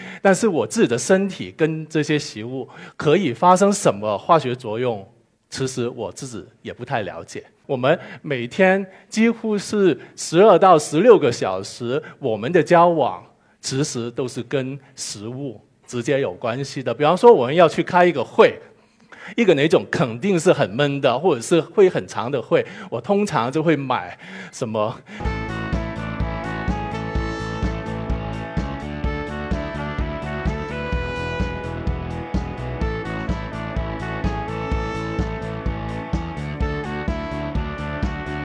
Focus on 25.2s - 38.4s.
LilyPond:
<<
  \new Staff \with { instrumentName = "Trumpet" } { \time 4/4 \key a \major \tempo 4 = 127 a'8 fis'8 e'8 d'8 e'8 fis'8 gis'8 a'8~ | a'2~ a'8 r4. | a'8 fis'8 e'8 d'8 e'8 fis'8 a'8 b'8~ | b'2~ b'8 r4. |
a'8 fis'8 e'8 d'8 e'8 fis'8 gis'8 a'8~ | a'2~ a'8 r4. | a'8 fis'8 e'4 d'4 fis'4 | }
  \new Staff \with { instrumentName = "Overdriven electric guitar" } { \time 4/4 \key a \major a,4 a8 e8 cis'8 a8 cis'8 e8 | a,4 a8 e8 cis'8 a8 cis'8 d8 | d4 a8 d8 e'8 a8 e'8 d8 | e,4 gis8 e8 b8 gis8 b8 e8 |
a,4 a8 e8 cis'8 a8 cis'8 e8 | a,4 a8 e8 cis'8 a8 cis'8 d8 | d4 a8 fis8 d'8 a8 d'8 fis8 | }
  \new Staff \with { instrumentName = "Picked electric bass" } { \clef bass \time 4/4 \key a \major a,,8 a,,8 a,,8 a,,8 a,,8 a,,8 a,,8 a,,8 | a,,8 a,,8 a,,8 a,,8 a,,4 cis,8 d,8 | d,8 d,8 d,8 d,8 d,8 d,8 d,8 d,8 | e,,8 e,,8 e,,8 e,,8 e,,4 e,,8 b,,8 |
a,,8 a,,8 a,,8 a,,8 a,,8 a,,8 a,,8 a,,8 | a,,8 a,,8 a,,8 a,,8 a,,4 e,8 d,8 | d,8 d,8 d,8 d,8 d,8 d,8 d,8 d,8 | }
  \new DrumStaff \with { instrumentName = "Drums" } \drummode { \time 4/4 <cymc bd>8 hh8 <bd sn>8 hh8 bd8 hh8 <bd sn>8 hh8 | bd8 hh16 sn16 <bd sn>8 hh8 bd8 hh8 <bd sn>8 hh8 | bd8 hh8 <bd sn>8 hh8 bd8 hh8 <bd sn>8 hh8 | bd8 hh8 <bd sn>8 hh8 bd8 hh8 <bd sn>8 hh8 |
bd8 hh16 sn16 <bd sn>8 hh8 bd8 hh8 <bd sn>8 hh8 | bd8 hh8 <bd sn>8 hh8 bd8 hh8 <bd sn>8 hh8 | bd8 hh8 <bd sn>8 hh8 bd8 hh8 <bd sn>8 hh8 | }
>>